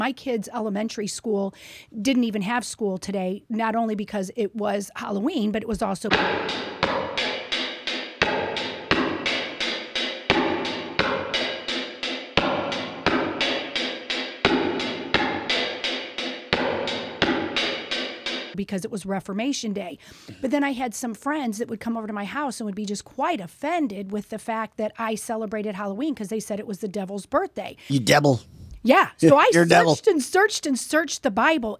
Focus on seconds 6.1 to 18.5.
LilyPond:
\new DrumStaff \with { instrumentName = "Drums" } \drummode { \time 6/8 \tempo 4. = 58 <hh bd>8 hh8 <hh bd>8 hh8 hh8 hh8 | <hh bd>8 hh8 <hh bd>8 hh8 hh8 hh8 | <hh bd>8 hh8 <hh bd>8 hh8 hh8 hh8 | <hh bd>8 hh8 <hh bd>8 hh8 hh8 hh8 |
<hh bd>8 hh8 <hh bd>8 hh8 hh8 hh8 | <hh bd>8 hh8 <hh bd>8 hh8 hh8 hh8 | }